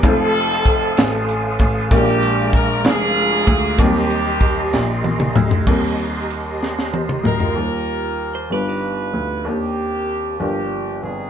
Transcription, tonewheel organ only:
0.03 A4 F5 C6 D#6
1.93 G#3 A#5 D6
3.80 G4 D#5 C6
5.68 G4 D#5 A#5 C6

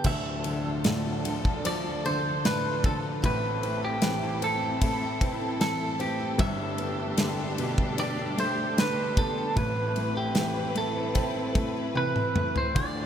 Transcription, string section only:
0.05 F3 A3 D4 A4
3.23 C4 E4 A4
6.40 D4 G4
9.56 C4 E4 B4
12.75 D4 F4 D5

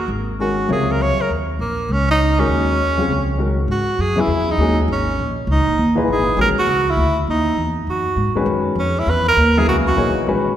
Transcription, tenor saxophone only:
0.41 F#4
0.72 G#4
0.92 A#4
1.02 C#5
1.21 A#4
1.61 A#3
1.92 C#4
2.11 D#4
2.40 C#4
3.71 F#4
4.01 G#4
4.20 E4
4.51 D#4
4.92 C#4
5.51 D#4
6.12 G#4
6.41 A#4
6.59 F#4
6.90 E4
7.30 D#4
7.90 F#4
8.79 C#4
8.99 E4
9.10 B4
9.28 A#4
9.58 G#4
9.69 F#4
9.88 F#4

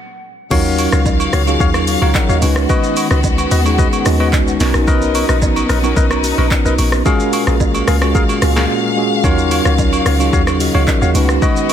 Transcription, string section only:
0.51 C#3 F#3 F5
2.42 D#3 B3 F#4
4.61 F#3 B3 D#4
7.06 A#2 G#3 F5
9.24 C#3 F#3
11.15 D#3 B3 F#4

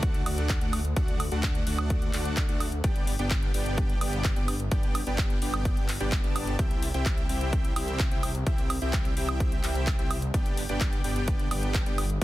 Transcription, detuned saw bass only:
Already playing: D2
0.26 D2
0.61 D2
0.96 D2
1.32 D2
1.67 D2
2.14 D2
2.49 D2
2.84 G1
3.19 G1
3.54 G1
4.01 G1
4.36 G1
4.72 G1
5.07 G1
5.42 G1
6.00 G1
6.24 G1
6.59 C2
6.94 C2
7.29 C2
7.76 C2
8.11 C2
8.47 C2
8.82 C2
9.17 C2
9.64 C2
9.99 C2
10.34 G1
10.69 G1
11.04 G1
11.51 G1
11.86 G1

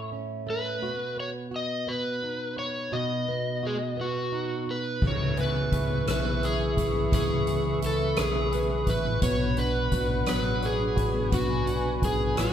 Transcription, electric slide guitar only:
0.50 B4
1.20 C#5
1.56 D#5
1.89 B4
2.59 C#5
2.93 D#5
3.67 G#4
4.01 F#4
4.71 B4
5.07 C#5
5.41 B4
6.10 B4
6.45 G#4
7.15 G#4
7.86 A4
8.20 G#4
8.90 B4
9.23 C#5
9.59 B4
10.29 B4
10.65 G#4
11.34 F#4
12.05 G#4
12.40 F#4

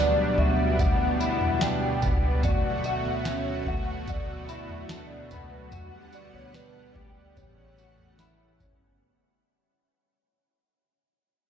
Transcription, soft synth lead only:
Already playing: D5
0.38 E5
0.80 F#5
1.61 G5
2.44 D5
2.85 E5
3.68 F#5
4.09 D5
6.14 D5
6.34 C#5
6.55 B4
6.95 D5
7.37 C#5

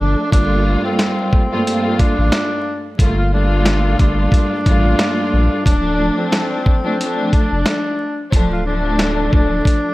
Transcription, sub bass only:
0.00 G1
0.33 G1
2.18 A1
2.99 G1
4.00 G1
4.66 A1
5.33 A#1
5.66 D1
7.52 F1
8.33 D1
9.33 D1

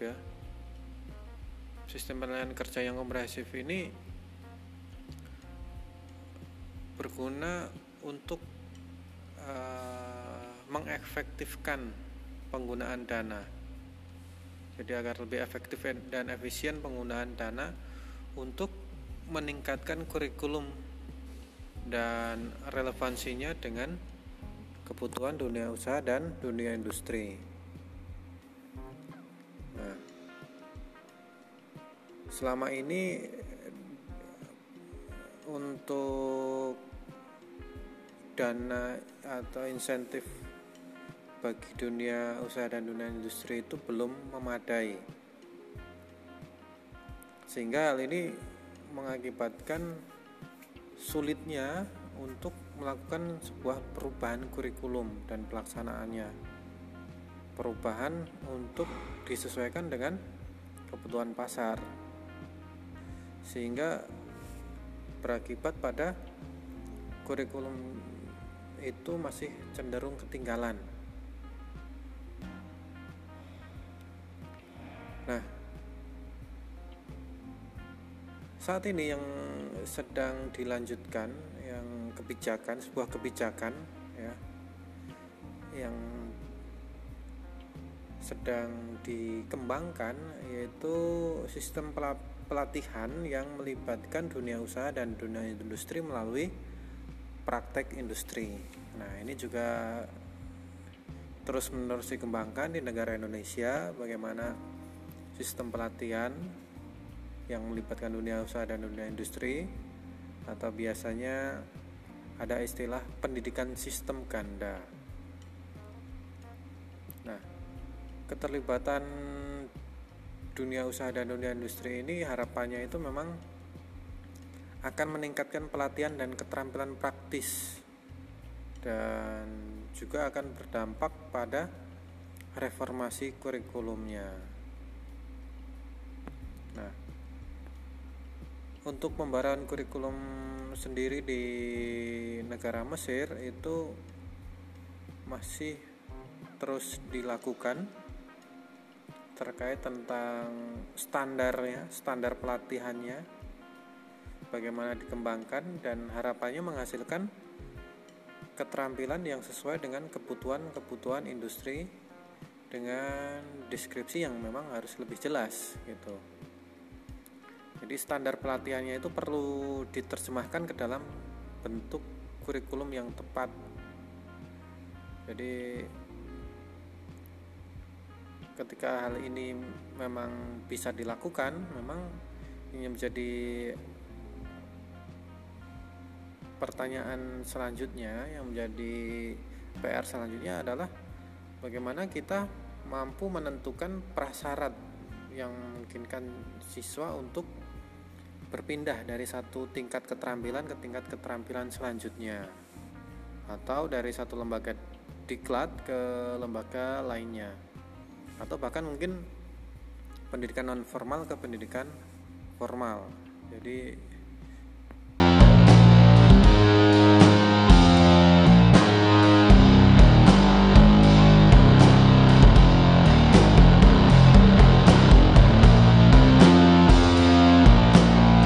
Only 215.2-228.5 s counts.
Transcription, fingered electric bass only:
Already playing: F2
215.41 A#1
216.30 C2
216.44 G#2
217.70 F2
218.47 A#1
218.74 G#2
219.50 C1
220.00 D#1
220.27 G1
220.76 G#1
221.52 C1
222.43 D1
222.56 F1
223.06 D#1
223.33 G#1
223.58 F1
223.82 C1
224.10 F1
224.35 C1
224.59 F1
224.86 C1
225.12 F1
225.36 C1
225.49 D1
225.63 A#1
226.13 C2
226.39 F2
226.89 F2
227.66 A#1

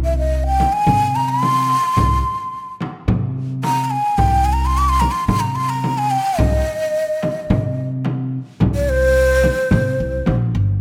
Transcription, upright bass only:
Already playing: C2
0.87 C3
1.98 C2
3.08 C3
4.18 C2
5.28 C3
6.39 C2
7.50 C3
8.61 C2
9.72 C3
10.00 C2
10.27 A#1
10.55 G1

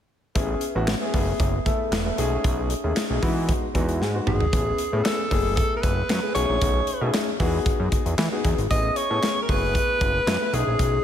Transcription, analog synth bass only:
0.36 A1
0.75 A1
1.14 F#1
1.40 F#1
1.91 E1
2.18 B1
2.44 B1
2.84 D#2
3.10 B1
3.22 E3
3.75 E2
4.01 G#2
4.27 G#1
4.53 A1
4.93 A2
5.31 F#1
5.83 F#1
6.09 F#2
6.35 B1
6.50 A#1
6.62 B1
7.01 B2
7.40 E2
7.80 F#2
8.06 E2
8.18 E3
8.45 E2
8.58 G#1
8.71 A1
9.11 A2
9.49 F#1
10.01 F#1
10.27 F#2
10.53 B1
10.67 A#1
10.80 B1

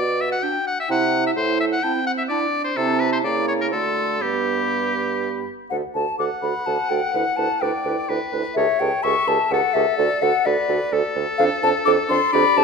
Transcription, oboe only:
Already playing: D5
0.21 E5
0.32 F#5
0.43 G5
0.67 F#5
0.80 E5
0.91 F#5
1.26 E5
1.36 C5
1.60 E5
1.72 F#5
1.83 G5
2.07 F#5
2.18 E5
2.29 D5
2.64 C5
2.77 A4
3.00 B4
3.13 C5
3.24 D5
3.48 C#5
3.61 A#4
3.72 A4
4.21 G4
6.21 F#5
7.62 D5
8.09 B4
8.57 C#5
9.03 E5
9.53 A4
10.46 B4
10.93 A4
12.32 D5

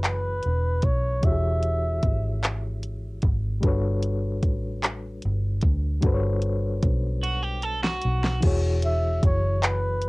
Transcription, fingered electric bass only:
Already playing: F#1
0.46 E1
0.84 B1
1.24 E1
2.04 G#1
3.24 G#1
3.64 G1
4.44 A1
5.25 G1
5.64 D2
6.04 G1
6.84 B1
8.05 B1
8.44 E1
9.24 F#1

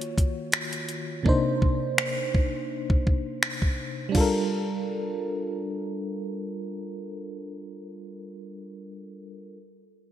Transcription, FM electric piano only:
Already playing: D#3 A#3 F4 F#4 C#5
1.23 C3 A#3 D4
1.27 D#4 C5
4.09 G3 D4
4.15 F4 A4
4.21 A#4

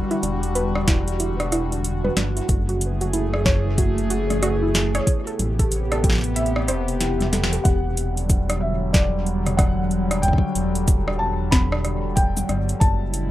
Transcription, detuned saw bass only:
0.23 E1
2.17 G1
2.49 F#1
5.39 A1
6.68 E1
7.65 E1
10.55 E1
12.49 G1
12.81 F#1

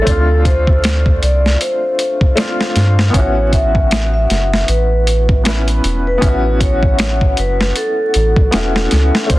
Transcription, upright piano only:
Already playing: A3 C4 D4 A4
0.02 A3 C4
0.08 D4 F4
2.36 A3 C4 D4
2.40 F4
3.10 B3 C#4
3.16 E4 F#4
5.43 B3 C#4 E4
5.48 B4
6.18 B3 C#4
6.24 E4 F#4
8.51 B3 C#4 E4
8.56 F#4
9.26 A3 C4
9.32 D4 F4

